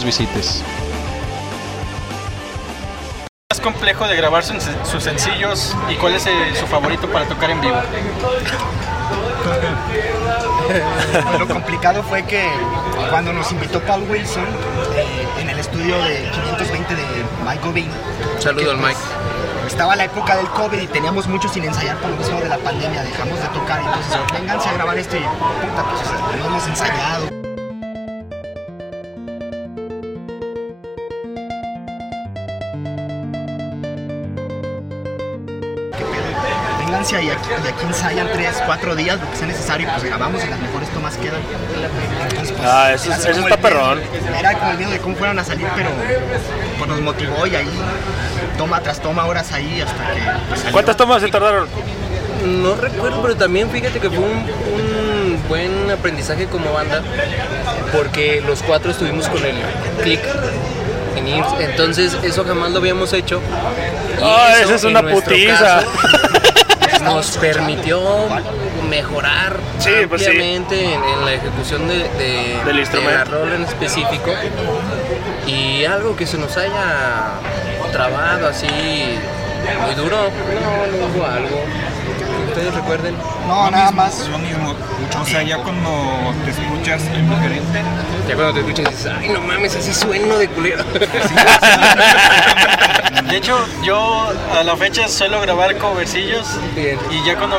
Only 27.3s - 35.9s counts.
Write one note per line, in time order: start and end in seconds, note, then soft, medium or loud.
27.30 27.69 C3 soft
27.30 27.69 A3 soft
27.30 28.20 A4 soft
27.30 27.43 C5 medium
27.44 27.56 C5 medium
27.57 27.70 C5 medium
27.70 28.20 A3 soft
27.82 27.94 E5 medium
27.95 28.06 E5 medium
28.08 28.20 E5 medium
28.20 30.12 F2 medium
28.31 28.43 D5 medium
28.44 28.55 D5 medium
28.56 28.68 D5 medium
28.68 29.64 F3 soft
28.80 28.91 D5 medium
28.92 29.03 D5 medium
29.04 29.16 D5 medium
29.17 30.70 A#3 soft
29.28 29.40 D5 medium
29.41 29.51 D5 medium
29.52 29.65 D5 medium
29.65 30.14 F3 soft
29.77 29.89 A4 medium
29.90 30.02 A4 medium
30.03 30.16 A4 medium
30.15 30.68 F3 soft
30.29 30.40 A#4 medium
30.42 30.54 A#4 medium
30.56 30.70 A#4 medium
30.69 31.74 F3 soft
30.84 30.96 A#4 medium
30.97 31.09 A#4 medium
31.10 31.24 A#4 medium
31.24 32.24 A#3 soft
31.36 31.49 F5 medium
31.50 31.62 F5 medium
31.63 31.76 F5 medium
31.75 32.24 F3 soft
31.88 31.99 F5 medium
32.00 32.11 F5 medium
32.12 32.25 F5 medium
32.25 34.21 G2 medium
32.36 32.47 E5 medium
32.48 32.60 E5 medium
32.61 32.73 E5 medium
32.73 33.71 D3 soft
32.85 32.96 E5 medium
32.98 33.08 E5 medium
33.09 33.22 E5 medium
33.23 34.79 A#3 medium
33.34 33.47 E5 medium
33.48 33.58 E5 medium
33.59 33.72 E5 medium
33.72 34.77 D3 medium
33.84 33.96 D5 medium
33.97 34.08 D5 medium
34.09 34.24 D5 medium
34.24 35.92 G2 medium
34.37 34.49 C5 medium
34.50 34.62 C5 medium
34.63 34.78 C5 medium
34.78 35.92 D3 medium
34.91 35.04 C5 medium
35.05 35.18 C5 medium
35.19 35.34 C5 medium
35.33 35.92 A#3 soft
35.48 35.61 A#4 medium
35.62 35.76 A#4 medium
35.77 35.92 A#4 medium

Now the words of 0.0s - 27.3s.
visites. más complejo de grabar sus, sus sencillos y cuál es eh, su favorito para tocar en vivo? Pues lo complicado fue que cuando nos invitó Paul Wilson eh, en el estudio de 520 de Michael Bean. Saludo que, al Mike. Estaba la época del COVID y teníamos mucho sin ensayar por lo mismo de la pandemia, dejamos de tocar y entonces vénganse a grabar esto y puta, pues o sea, no hemos ensayado,